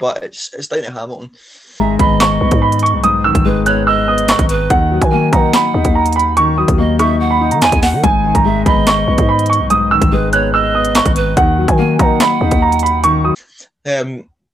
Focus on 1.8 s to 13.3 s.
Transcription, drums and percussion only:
1.99 kick loud
1.99 closed hi-hat medium
2.20 snare loud
2.20 clap loud
2.20 closed hi-hat medium
2.51 kick loud
2.51 closed hi-hat medium
2.72 closed hi-hat medium
2.79 closed hi-hat medium
2.86 closed hi-hat medium
3.04 closed hi-hat medium
3.35 kick medium
3.35 closed hi-hat medium
3.66 closed hi-hat medium
4.18 closed hi-hat medium
4.28 snare loud
4.28 clap loud
4.28 closed hi-hat medium
4.39 kick loud
4.39 cross-stick medium
4.39 closed hi-hat medium
4.49 closed hi-hat medium
4.70 kick loud
4.70 closed hi-hat medium
5.02 kick loud
5.02 closed hi-hat medium
5.33 kick loud
5.33 closed hi-hat medium
5.53 snare loud
5.53 clap loud
5.53 closed hi-hat medium
5.85 kick medium
5.85 closed hi-hat medium
6.06 closed hi-hat medium
6.13 closed hi-hat medium
6.19 closed hi-hat medium
6.37 closed hi-hat medium
6.68 kick loud
6.68 closed hi-hat medium
6.99 cross-stick loud
6.99 closed hi-hat medium
7.51 closed hi-hat medium
7.62 snare loud
7.62 clap loud
7.62 closed hi-hat medium
7.72 kick medium
7.72 closed hi-hat medium
7.82 snare medium
7.82 open hi-hat medium
8.04 kick loud
8.04 closed hi-hat medium
8.35 kick loud
8.35 closed hi-hat medium
8.66 kick loud
8.66 closed hi-hat medium
8.87 snare loud
8.87 clap loud
8.87 closed hi-hat medium
9.18 kick medium
9.18 closed hi-hat medium
9.39 closed hi-hat medium
9.46 closed hi-hat medium
9.53 closed hi-hat medium
9.70 closed hi-hat medium
10.02 kick medium
10.02 closed hi-hat medium
10.33 closed hi-hat medium
10.85 closed hi-hat medium
10.95 snare loud
10.95 clap loud
10.95 closed hi-hat medium
11.06 kick medium
11.06 cross-stick medium
11.06 closed hi-hat medium
11.16 closed hi-hat medium
11.37 kick loud
11.37 closed hi-hat medium
11.68 kick medium
11.68 closed hi-hat medium
11.99 kick loud
11.99 closed hi-hat medium
12.20 snare loud
12.20 clap loud
12.20 closed hi-hat medium
12.51 kick loud
12.51 closed hi-hat medium
12.72 closed hi-hat medium
12.79 closed hi-hat medium
12.86 closed hi-hat medium
13.04 closed hi-hat medium

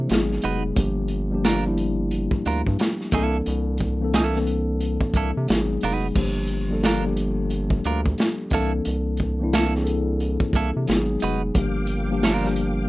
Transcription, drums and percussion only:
0.09 snare loud
0.09 closed hi-hat medium
0.32 snare soft
0.42 closed hi-hat medium
0.76 kick loud
0.76 closed hi-hat medium
1.08 closed hi-hat medium
1.45 snare loud
1.45 closed hi-hat medium
1.77 closed hi-hat medium
2.11 closed hi-hat medium
2.31 kick medium
2.45 closed hi-hat medium
2.67 kick medium
2.79 snare loud
2.79 closed hi-hat medium
3.01 snare soft
3.11 kick medium
3.11 closed hi-hat medium
3.46 closed hi-hat medium
3.78 kick medium
3.78 closed hi-hat medium
4.14 snare loud
4.14 closed hi-hat medium
4.36 snare soft
4.47 closed hi-hat medium
4.80 closed hi-hat medium
5.01 kick medium
5.14 kick medium
5.14 closed hi-hat medium
5.48 snare loud
5.48 closed hi-hat medium
5.81 open hi-hat soft
6.15 kick loud
6.15 crash medium
6.47 closed hi-hat medium
6.83 snare loud
6.83 closed hi-hat medium
7.17 closed hi-hat medium
7.50 closed hi-hat medium
7.70 kick medium
7.84 closed hi-hat medium
8.06 kick medium
8.18 snare loud
8.18 closed hi-hat medium
8.50 kick medium
8.50 closed hi-hat medium
8.85 closed hi-hat medium
9.17 kick medium
9.17 closed hi-hat medium
9.53 snare loud
9.53 closed hi-hat medium
9.75 snare soft
9.87 closed hi-hat medium
10.20 closed hi-hat medium
10.40 kick medium
10.53 kick medium
10.53 closed hi-hat medium
10.87 snare loud
10.87 closed hi-hat medium
11.20 closed hi-hat medium
11.55 kick loud
11.55 closed hi-hat medium
11.87 closed hi-hat medium
12.23 snare loud
12.23 closed hi-hat medium
12.45 snare soft
12.56 closed hi-hat medium

